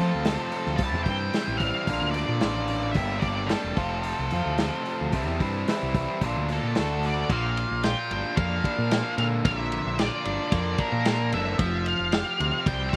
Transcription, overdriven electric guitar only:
0.00 0.26 F2 medium
0.00 0.26 C3 medium
0.00 0.26 F3 medium
0.00 0.27 A3 medium
0.00 0.27 C4 medium
0.00 0.28 F4 medium
0.27 0.79 F2 medium
0.27 0.80 C3 medium
0.27 0.80 F3 medium
0.27 0.80 A3 medium
0.27 0.80 C4 medium
0.27 0.80 F4 loud
0.82 1.36 C3 medium
0.82 1.34 E3 medium
0.82 1.09 G3 medium
0.82 1.08 C4 medium
0.82 1.08 E4 medium
1.09 1.35 G3 medium
1.09 1.35 C4 medium
1.09 1.36 E4 medium
1.35 1.88 E3 medium
1.35 1.63 G3 medium
1.35 1.62 C4 medium
1.35 1.61 E4 medium
1.62 1.89 G3 soft
1.62 1.88 C4 medium
1.62 1.88 E4 medium
1.89 2.40 A#2 medium
1.89 2.40 D3 medium
1.89 2.17 A#3 medium
1.89 2.15 D4 medium
1.89 2.14 F4 medium
2.15 2.41 A#3 medium
2.15 2.42 D4 medium
2.15 2.43 F4 medium
2.41 2.95 A#2 medium
2.41 2.94 D3 medium
2.41 2.95 A#3 medium
2.41 2.96 D4 medium
2.41 2.97 F4 medium
2.95 3.51 G2 medium
2.95 3.51 D3 medium
2.95 3.24 G3 medium
2.95 3.23 A#3 medium
2.95 3.22 D4 medium
2.95 3.21 G4 medium
3.22 3.48 G3 medium
3.22 3.49 A#3 medium
3.22 3.50 D4 medium
3.22 3.51 G4 medium
3.49 3.76 G3 medium
3.49 3.76 A#3 medium
3.49 3.77 D4 medium
3.49 3.77 G4 medium
3.78 4.58 F2 medium
3.78 4.59 C3 medium
3.78 4.34 F3 medium
3.78 4.34 A3 medium
3.78 4.33 C4 medium
3.78 4.32 F4 medium
4.33 4.60 F3 medium
4.33 4.60 A3 medium
4.33 4.61 C4 medium
4.33 4.61 F4 medium
4.59 5.12 F2 medium
4.59 5.13 C3 medium
4.59 5.13 F3 medium
4.59 5.13 A3 medium
4.59 5.14 C4 medium
4.59 5.14 F4 medium
5.15 5.69 C3 medium
5.15 5.67 E3 medium
5.15 5.43 G3 medium
5.15 5.41 C4 medium
5.15 5.41 E4 medium
5.42 5.69 G3 medium
5.42 5.69 C4 medium
5.42 5.70 E4 medium
5.68 6.21 E3 medium
5.68 5.97 G3 medium
5.68 5.96 C4 medium
5.68 5.94 E4 medium
5.96 6.23 G3 medium
5.96 6.22 C4 medium
5.96 6.21 E4 medium
6.24 6.75 A#2 medium
6.24 6.75 D3 medium
6.24 6.51 A#3 medium
6.24 6.50 D4 medium
6.24 6.49 F4 medium
6.50 6.76 A#3 medium
6.50 6.76 D4 medium
6.50 6.75 F4 medium
6.76 7.29 D3 medium
6.76 7.29 A3 medium
6.76 7.30 D4 medium
6.76 7.30 F#4 medium
7.29 8.64 A#2 medium
7.84 9.99 F4 medium
8.13 8.64 D4 medium
8.39 8.91 A#3 medium
8.65 9.99 D4 medium
8.93 10.26 A#3 medium
9.19 10.53 D3 medium
9.44 10.79 A#2 medium
9.99 11.33 F4 medium
10.25 10.77 D4 medium
10.52 11.06 A#3 medium
10.78 11.59 D4 medium
11.07 11.61 A#3 medium
11.33 11.58 D3 medium
11.58 12.93 F3 medium
12.14 12.96 G4 medium
12.41 12.94 C4 medium
12.67 12.96 G3 medium

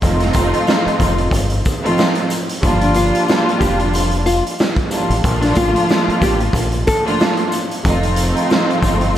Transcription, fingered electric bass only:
0.02 0.32 F1 loud
0.35 0.51 F1 medium
0.86 muted fingered electric bass stroke medium
1.00 1.29 F1 loud
1.32 1.61 G1 loud
2.63 3.10 G1 loud
3.61 4.40 F1 loud
5.10 5.23 A1 loud
5.24 5.54 A#1 loud
5.57 5.73 A1 medium
6.08 muted fingered electric bass stroke medium
6.22 6.51 A1 loud
6.54 6.83 A#1 medium
7.85 8.32 F1 loud
8.83 9.18 G1 medium

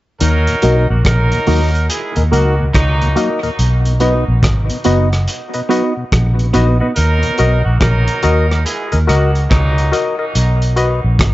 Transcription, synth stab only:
0.62 0.86 F#4 medium
0.62 0.86 A#4 medium
0.62 0.86 D#5 loud
1.47 1.70 F#4 loud
1.47 1.71 A#4 medium
1.47 1.71 D#5 loud
2.16 2.23 A#4 soft
2.16 2.23 D#5 soft
2.31 2.55 F#4 medium
2.31 2.55 A#4 medium
2.31 2.56 D#5 loud
3.16 3.39 F#4 medium
3.16 3.40 A#4 medium
3.16 3.40 D#5 medium
3.43 3.49 A#4 soft
3.43 3.49 D#5 soft
4.00 4.24 F#4 medium
4.00 4.24 B4 medium
4.00 4.24 D#5 loud
4.85 5.08 F#4 loud
4.85 5.09 B4 medium
4.85 5.09 D#5 loud
5.54 5.60 B4 soft
5.54 5.60 D#5 soft
5.69 5.93 F#4 medium
5.69 5.93 B4 medium
5.69 5.94 D#5 loud
6.54 6.77 F#4 medium
6.54 6.78 B4 medium
6.54 6.78 D#5 loud
6.81 6.87 B4 soft
6.81 6.87 D#5 soft
7.38 7.62 F#4 medium
7.38 7.62 A#4 medium
7.38 7.63 D#5 loud
8.23 8.46 F#4 loud
8.23 8.47 A#4 medium
8.23 8.47 D#5 loud
8.92 8.99 A#4 soft
8.92 8.99 D#5 soft
9.07 9.31 F#4 medium
9.07 9.31 A#4 medium
9.07 9.31 D#5 loud
9.92 10.15 F#4 medium
9.92 10.16 A#4 medium
9.92 10.16 D#5 loud
10.19 10.25 A#4 soft
10.19 10.25 D#5 soft
10.76 11.00 F#4 medium
10.76 11.00 B4 medium
10.76 11.01 D#5 loud

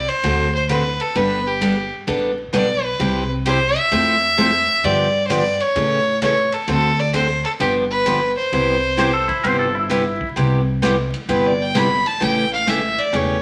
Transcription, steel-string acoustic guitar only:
0.24 0.46 D3 medium
0.24 0.47 A3 medium
0.24 0.47 C4 medium
0.24 0.47 F#4 medium
0.24 0.47 A4 medium
0.70 0.82 D3 medium
0.70 0.82 A3 medium
0.70 0.82 C4 medium
0.70 0.82 F#4 medium
0.70 0.82 A4 medium
1.16 1.38 G3 medium
1.16 1.39 B3 medium
1.16 1.39 D4 medium
1.16 1.39 A4 medium
1.61 1.73 G3 medium
1.61 1.74 B3 medium
1.61 1.74 D4 medium
1.61 1.74 A4 medium
2.07 2.30 G3 medium
2.07 2.30 B3 medium
2.07 2.30 D4 medium
2.07 2.31 A4 medium
2.53 2.65 G3 medium
2.53 2.66 B3 medium
2.53 2.66 D4 medium
2.53 2.66 A4 medium
2.99 3.22 C3 medium
2.99 3.22 G3 medium
2.99 3.23 C4 medium
2.99 3.23 E4 medium
2.99 3.23 G4 medium
3.45 3.58 C3 medium
3.45 3.58 G3 medium
3.45 3.58 C4 medium
3.45 3.58 E4 medium
3.45 3.58 G4 medium
3.92 4.14 F3 medium
3.92 4.15 A3 medium
3.92 4.15 C4 medium
3.92 4.15 E4 medium
3.92 4.15 A4 medium
4.38 4.50 F3 medium
4.38 4.50 A3 medium
4.38 4.50 C4 medium
4.38 4.50 E4 medium
4.38 4.50 A4 medium
4.84 5.06 D3 medium
4.84 5.07 F3 medium
4.84 5.07 B3 medium
4.84 5.07 D4 medium
4.84 5.07 G4 medium
5.30 5.42 D3 medium
5.30 5.42 F3 medium
5.30 5.42 B3 medium
5.30 5.42 D4 medium
5.30 5.42 G4 medium
5.76 5.98 C#3 medium
5.76 5.99 E3 medium
5.76 5.99 A3 medium
5.76 5.99 C#4 medium
5.76 5.99 A4 medium
6.22 6.34 C#3 medium
6.22 6.34 E3 medium
6.22 6.34 A3 medium
6.22 6.34 C#4 medium
6.22 6.35 A4 medium
6.68 6.90 D3 medium
6.68 6.91 A3 medium
6.68 6.91 C4 medium
6.68 6.91 F#4 medium
6.68 6.91 A4 medium
7.13 7.26 D3 medium
7.13 7.26 A3 medium
7.13 7.26 C4 medium
7.13 7.26 F#4 medium
7.13 7.26 A4 medium
7.60 7.83 D3 medium
7.60 7.83 F3 medium
7.60 7.83 B3 medium
7.60 7.83 D4 medium
7.60 7.83 G4 medium
8.06 8.18 D3 medium
8.06 8.18 F3 medium
8.06 8.18 B3 medium
8.06 8.18 D4 medium
8.06 8.19 G4 medium
8.52 8.75 C3 medium
8.52 8.75 G3 medium
8.52 8.75 B3 medium
8.52 8.75 E4 medium
8.52 8.75 G4 medium
8.97 9.10 C3 medium
8.97 9.10 G3 medium
8.97 9.10 B3 medium
8.97 9.10 E4 medium
8.97 9.10 G4 medium
9.43 9.67 C3 medium
9.43 9.67 G3 medium
9.43 9.67 B3 medium
9.43 9.67 E4 medium
9.43 9.67 G4 medium
9.90 10.02 C3 medium
9.90 10.02 G3 medium
9.90 10.02 B3 medium
9.90 10.03 E4 medium
9.90 10.03 G4 medium
10.36 10.59 C3 medium
10.36 10.59 G3 medium
10.36 10.59 B3 medium
10.36 10.59 E4 medium
10.36 10.60 G4 medium
10.82 10.94 C3 medium
10.82 10.95 G3 medium
10.82 10.94 B3 medium
10.82 10.95 E4 medium
10.82 10.95 G4 medium
11.29 11.51 C3 medium
11.29 11.51 G3 medium
11.29 11.51 B3 medium
11.29 11.52 E4 medium
11.29 11.52 G4 medium
11.74 11.87 C3 medium
11.74 11.87 G3 medium
11.74 11.87 B3 medium
11.74 11.87 E4 medium
11.74 11.87 G4 medium
12.20 12.43 C#3 medium
12.20 12.43 E3 medium
12.20 12.43 A3 medium
12.20 12.44 C#4 medium
12.20 12.43 G4 medium
12.66 12.79 C#3 medium
12.66 12.79 E3 medium
12.66 12.79 A3 medium
12.66 12.79 C#4 medium
12.66 12.79 G4 medium
13.12 13.35 C#3 medium
13.12 13.36 E3 medium
13.12 13.36 A3 medium
13.12 13.36 C#4 medium
13.12 13.36 G4 medium

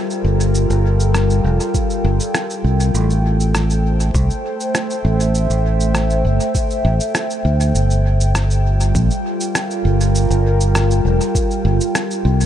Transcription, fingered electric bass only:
0.24 0.67 G1 medium
0.70 1.42 G1 medium
1.44 1.58 F1 medium
2.04 2.18 G1 loud
2.64 2.91 C2 medium
2.94 4.12 A1 medium
4.15 4.28 C2 medium
5.05 5.47 A1 loud
5.50 6.22 A1 medium
6.25 6.38 G1 medium
6.85 6.98 A1 loud
7.45 7.71 D2 medium
7.75 8.92 G1 medium
8.95 9.09 A#1 medium
9.85 10.27 G1 medium
10.30 11.02 G1 medium
11.05 11.18 F1 medium
11.65 11.78 G1 loud
12.25 12.46 C2 loud

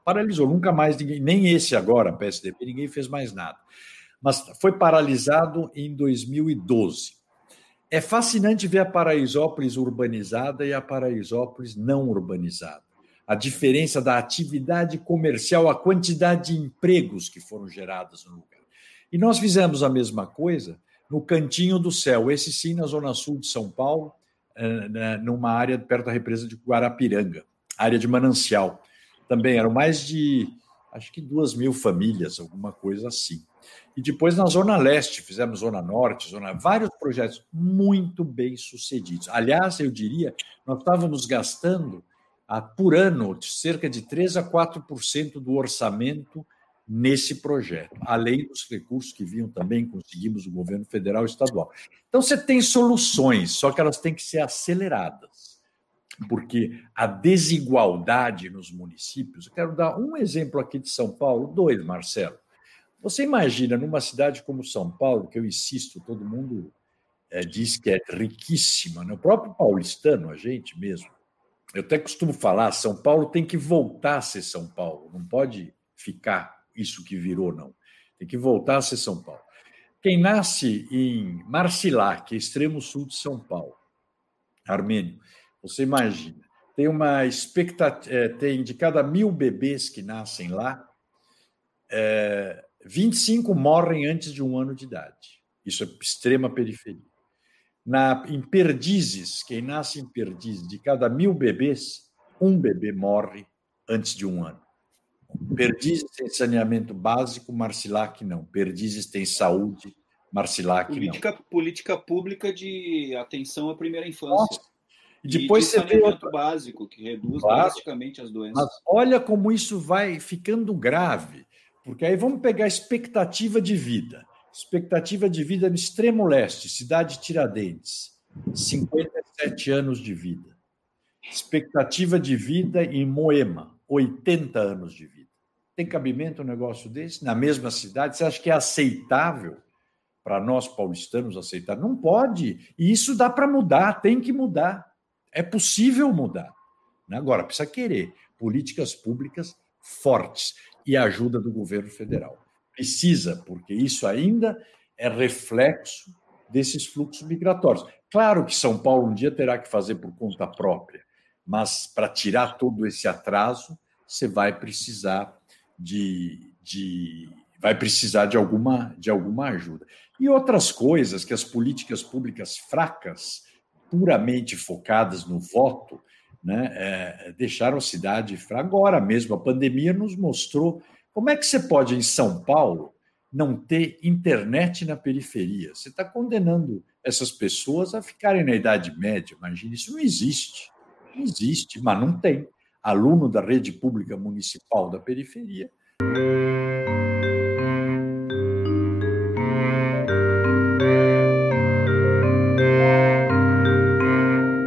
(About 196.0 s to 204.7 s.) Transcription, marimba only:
196.15 196.55 G4 medium
196.87 197.07 A#3 medium
197.23 197.43 G4 medium
197.59 197.98 C4 medium
198.30 198.50 G4 medium
198.65 198.85 D#4 medium
199.01 199.21 G#4 medium
199.37 199.76 A#3 medium
200.08 200.28 G4 medium
200.44 200.64 C4 medium
200.80 201.19 G4 medium
201.51 201.71 A#3 medium
201.87 202.07 G4 medium
202.23 202.42 C4 medium
202.58 202.97 G4 medium
203.30 203.49 C4 medium
203.65 203.85 G4 medium
204.01 204.40 C4 medium

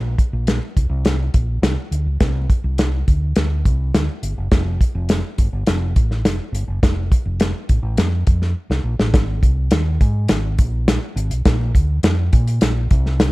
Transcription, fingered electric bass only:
0.00 0.14 A#1 medium
0.33 0.58 A#1 medium
0.77 0.89 C2 medium
0.89 1.28 C2 loud
1.34 1.59 A#1 medium
1.62 1.75 C2 medium
1.91 2.04 D2 medium
2.06 2.19 C#2 medium
2.21 2.46 C2 loud
2.64 3.02 C2 loud
3.07 3.33 D2 medium
3.36 3.62 D2 medium
3.65 3.91 C2 loud
3.94 4.07 D2 medium
4.23 4.36 G1 medium
4.37 4.50 F#1 medium
4.52 4.77 F1 loud
4.95 5.20 F1 loud
5.38 5.51 G1 medium
5.53 5.66 G1 medium
5.67 5.93 F1 loud
5.96 6.22 A1 medium
6.25 6.38 F1 medium
6.52 6.66 G1 medium
6.68 6.81 F#1 medium
6.83 7.08 F1 medium
7.25 7.51 F1 medium
7.69 7.82 A1 medium
7.83 7.96 A1 medium
7.98 8.23 F2 loud
8.27 8.53 F2 medium
8.70 8.83 C2 medium
8.84 8.97 A#1 medium
8.99 9.12 A1 medium
9.14 9.39 G#1 medium
9.42 9.68 C2 loud
9.71 9.97 D#2 loud
10.01 10.26 G#2 loud
10.30 10.55 G#1 loud
10.58 10.97 A#1 medium
11.16 11.29 G#1 medium
11.30 11.43 B1 medium
11.46 11.71 A#1 loud
11.74 12.00 D2 medium
12.03 12.29 F2 medium
12.33 12.58 A#2 loud
12.61 12.87 A#1 medium
12.91 13.29 C2 medium

